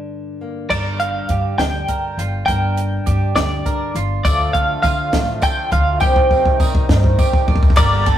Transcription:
0.00 0.69 G2 medium
0.00 1.57 D3 soft
0.00 0.67 D4 soft
0.41 0.67 A#3 soft
0.70 1.19 G1 medium
0.70 2.46 G2 medium
0.70 1.28 A#4 medium
0.70 0.98 D5 medium
0.70 kick soft
0.70 crash medium
1.00 1.58 F5 medium
1.00 closed hi-hat soft
1.29 1.54 G2 medium
1.29 1.88 D4 medium
1.29 1.88 G4 medium
1.29 kick soft
1.29 closed hi-hat medium
1.58 1.83 D2 medium
1.58 3.35 D3 medium
1.58 2.45 G5 medium
1.58 snare medium
1.58 closed hi-hat medium
1.88 2.47 D4 medium
1.88 2.17 A#4 medium
1.88 kick soft
1.88 closed hi-hat medium
2.17 2.42 G1 medium
2.17 2.47 F4 medium
2.17 closed hi-hat soft
2.46 2.96 G1 medium
2.46 4.24 G2 medium
2.46 3.06 D4 medium
2.46 3.05 A#4 medium
2.46 3.35 G5 medium
2.46 kick medium
2.46 closed hi-hat medium
2.77 closed hi-hat medium
3.06 3.31 G2 medium
3.06 3.65 D4 medium
3.06 3.64 G4 medium
3.06 kick medium
3.06 closed hi-hat medium
3.36 3.60 D2 medium
3.36 6.01 D3 medium
3.36 3.98 D5 medium
3.36 snare loud
3.36 closed hi-hat medium
3.66 4.21 D4 medium
3.66 3.94 A#4 medium
3.66 kick medium
3.66 closed hi-hat medium
3.95 4.19 G1 medium
3.95 4.24 F4 medium
3.95 closed hi-hat medium
4.24 4.73 D2 medium
4.24 4.83 D3 medium
4.24 6.00 D3 medium
4.24 4.82 F3 medium
4.24 6.00 F3 medium
4.24 6.00 A3 medium
4.24 4.84 D4 medium
4.24 6.00 F4 medium
4.24 4.84 F4 medium
4.24 4.83 A4 medium
4.24 4.84 A4 medium
4.24 4.52 D5 medium
4.24 kick medium
4.24 closed hi-hat medium
4.24 tambourine medium
4.40 tambourine soft
4.53 4.81 F5 medium
4.53 kick medium
4.53 closed hi-hat medium
4.83 5.07 D3 medium
4.83 5.13 F3 medium
4.83 5.14 D4 medium
4.83 5.41 F4 medium
4.83 5.13 F4 medium
4.83 5.43 F5 medium
4.83 kick medium
4.83 closed hi-hat medium
4.83 tambourine medium
4.87 5.12 A4 medium
5.12 5.37 A1 medium
5.12 5.73 D3 soft
5.12 5.73 F3 medium
5.12 5.73 D4 medium
5.12 5.72 F4 medium
5.12 5.71 A4 medium
5.12 kick medium
5.12 snare loud
5.12 closed hi-hat medium
5.12 tambourine soft
5.42 5.71 A4 medium
5.42 5.72 G5 loud
5.42 kick medium
5.42 closed hi-hat medium
5.42 tambourine medium
5.71 5.96 D2 medium
5.71 6.02 D4 soft
5.71 6.00 F4 medium
5.71 6.01 A4 medium
5.71 6.00 F5 medium
5.71 kick medium
5.71 closed hi-hat medium
5.98 6.50 C2 loud
5.98 7.74 C3 medium
5.98 6.60 C3 medium
5.98 7.74 D#3 medium
5.98 7.74 G3 medium
5.98 6.58 G3 medium
5.98 7.74 D#4 medium
5.98 6.58 G4 loud
5.98 7.14 G5 medium
5.98 kick loud
5.98 tambourine medium
6.03 6.59 C4 medium
6.03 6.60 D#4 medium
6.03 6.61 G4 medium
6.16 kick medium
6.31 kick medium
6.31 tambourine soft
6.45 kick medium
6.59 6.84 C3 medium
6.59 6.89 G3 medium
6.59 6.89 C4 medium
6.59 7.17 D#4 medium
6.59 6.88 D#4 medium
6.59 6.87 G4 medium
6.59 kick loud
6.59 tambourine medium
6.75 kick loud
6.89 7.13 G2 loud
6.89 7.49 C3 medium
6.89 7.48 G3 medium
6.89 7.48 C4 medium
6.89 7.48 D#4 medium
6.89 7.46 G4 medium
6.89 kick loud
6.89 snare loud
7.04 kick loud
7.19 7.47 G4 medium
7.19 kick loud
7.19 tambourine medium
7.33 kick loud
7.33 tambourine soft
7.47 7.72 C2 medium
7.47 7.77 C4 soft
7.47 7.77 D4 medium
7.47 7.78 D#4 medium
7.47 7.77 G4 medium
7.47 kick loud
7.56 kick loud
7.63 kick loud
7.63 tambourine soft
7.70 kick loud
7.76 8.17 G1 medium
7.76 8.06 G2 medium
7.76 8.17 D3 medium
7.76 8.06 D3 medium
7.76 8.17 G3 medium
7.76 8.07 G3 medium
7.76 8.17 A#3 medium
7.76 8.07 A#3 medium
7.76 8.07 D4 medium
7.76 8.17 G4 loud
7.76 8.05 G4 medium
7.76 8.05 A#4 medium
7.76 8.17 D5 loud
7.76 kick loud
7.76 clap loud
7.76 ride medium
7.76 tambourine loud
8.06 8.17 A#3 medium
8.06 8.17 D4 medium
8.06 8.17 G4 medium
8.06 8.17 A4 medium
8.06 kick medium
8.06 ride medium
8.06 tambourine soft
8.10 8.17 G3 medium

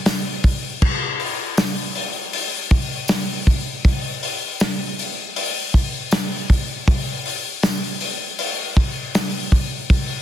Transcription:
0.06 snare loud
0.06 open hi-hat medium
0.06 tambourine medium
0.44 kick loud
0.44 open hi-hat medium
0.82 kick loud
0.82 crash loud
1.20 open hi-hat medium
1.57 snare loud
1.57 open hi-hat medium
1.57 tambourine loud
1.95 open hi-hat medium
2.33 open hi-hat medium
2.71 kick loud
2.71 open hi-hat medium
3.08 snare loud
3.08 open hi-hat loud
3.08 tambourine loud
3.47 kick medium
3.47 open hi-hat medium
3.85 kick loud
3.85 open hi-hat medium
4.23 open hi-hat medium
4.60 snare loud
4.60 open hi-hat medium
4.60 tambourine loud
4.99 open hi-hat medium
5.36 open hi-hat loud
5.74 kick medium
5.74 open hi-hat medium
6.11 snare loud
6.11 open hi-hat loud
6.11 tambourine loud
6.50 kick medium
6.50 open hi-hat medium
6.88 kick loud
6.88 open hi-hat medium
7.26 open hi-hat medium
7.63 snare loud
7.63 open hi-hat medium
7.63 tambourine loud
8.01 open hi-hat medium
8.39 open hi-hat loud
8.77 kick loud
8.77 open hi-hat medium
9.15 snare loud
9.15 open hi-hat medium
9.15 tambourine loud
9.52 kick loud
9.52 open hi-hat medium
9.90 kick loud
9.90 open hi-hat medium

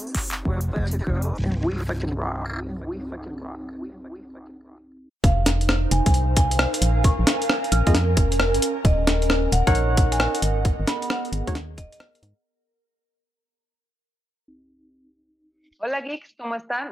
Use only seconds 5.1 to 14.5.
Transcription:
5.24 5.88 F1 medium
5.24 7.45 D#4 medium
5.24 12.47 A#4 medium
5.24 5.38 F5 medium
5.24 kick loud
5.24 closed hi-hat medium
5.45 7.65 C5 medium
5.45 snare medium
5.45 closed hi-hat loud
5.61 closed hi-hat soft
5.69 cross-stick loud
5.69 snare soft
5.75 8.85 F5 medium
5.91 6.02 F1 loud
5.91 6.01 G#5 medium
5.91 closed hi-hat loud
5.96 9.49 G#5 medium
6.06 6.67 C2 medium
6.06 6.11 G#5 medium
6.06 kick loud
6.06 closed hi-hat medium
6.14 closed hi-hat medium
6.37 6.51 G#5 medium
6.37 kick loud
6.37 closed hi-hat loud
6.51 closed hi-hat medium
6.59 cross-stick loud
6.74 closed hi-hat medium
6.82 7.12 A#1 medium
6.82 11.15 C#4 medium
6.82 closed hi-hat loud
6.90 11.27 A#4 medium
7.04 7.18 C#6 medium
7.04 kick loud
7.04 closed hi-hat medium
7.19 7.25 A#1 medium
7.27 snare medium
7.27 closed hi-hat loud
7.42 closed hi-hat soft
7.50 cross-stick loud
7.50 snare soft
7.64 closed hi-hat soft
7.72 7.83 A#1 loud
7.72 8.17 F6 medium
7.72 closed hi-hat loud
7.87 8.19 F2 medium
7.87 7.94 A#3 medium
7.87 7.94 F4 medium
7.87 7.94 G#4 medium
7.87 7.94 D#5 medium
7.87 kick loud
7.87 closed hi-hat medium
7.95 snare medium
7.95 closed hi-hat medium
8.17 8.56 F1 loud
8.17 kick loud
8.17 closed hi-hat medium
8.32 closed hi-hat medium
8.40 cross-stick loud
8.54 8.60 G#1 medium
8.54 closed hi-hat medium
8.62 closed hi-hat loud
8.85 9.49 D#1 loud
8.85 8.99 D#5 medium
8.85 kick loud
8.85 closed hi-hat medium
9.07 snare medium
9.07 closed hi-hat loud
9.22 closed hi-hat soft
9.30 cross-stick loud
9.30 snare soft
9.43 12.46 F#5 medium
9.52 9.63 D#1 loud
9.52 9.62 F#5 medium
9.52 closed hi-hat loud
9.57 12.46 D#5 medium
9.67 10.28 A#1 medium
9.67 10.42 D#4 medium
9.67 10.42 A#4 medium
9.67 10.42 C#5 medium
9.67 9.72 F#5 medium
9.67 10.42 F#5 loud
9.67 kick loud
9.67 closed hi-hat medium
9.75 closed hi-hat medium
9.97 kick loud
9.97 closed hi-hat medium
10.12 10.17 G#5 medium
10.12 closed hi-hat medium
10.20 10.29 G#5 medium
10.20 cross-stick loud
10.35 closed hi-hat medium
10.42 10.73 G#1 medium
10.42 12.46 B3 medium
10.42 closed hi-hat loud
10.59 12.45 G#4 medium
10.65 kick loud
10.65 closed hi-hat medium
10.80 10.85 G#1 medium
10.87 10.97 B5 medium
10.87 snare medium
10.87 closed hi-hat loud
11.02 11.07 B5 medium
11.02 closed hi-hat medium
11.10 11.24 F#5 medium
11.10 cross-stick loud
11.10 snare soft
11.25 closed hi-hat soft
11.32 11.43 G#1 loud
11.32 closed hi-hat medium
11.47 11.79 D#2 medium
11.47 11.55 G#3 medium
11.47 11.55 D#4 medium
11.47 11.55 F#4 medium
11.47 11.55 C#5 medium
11.47 kick loud
11.47 closed hi-hat medium
11.55 snare medium
11.55 closed hi-hat medium
11.78 11.88 D#1 loud
11.78 11.87 D#5 medium
11.78 kick loud
11.78 closed hi-hat loud
11.92 11.98 D#5 medium
11.92 closed hi-hat medium
12.00 cross-stick loud
12.15 closed hi-hat medium
12.23 12.33 G#2 loud
12.23 closed hi-hat loud

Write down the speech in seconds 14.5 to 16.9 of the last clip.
Hola geeks, ¿cómo están?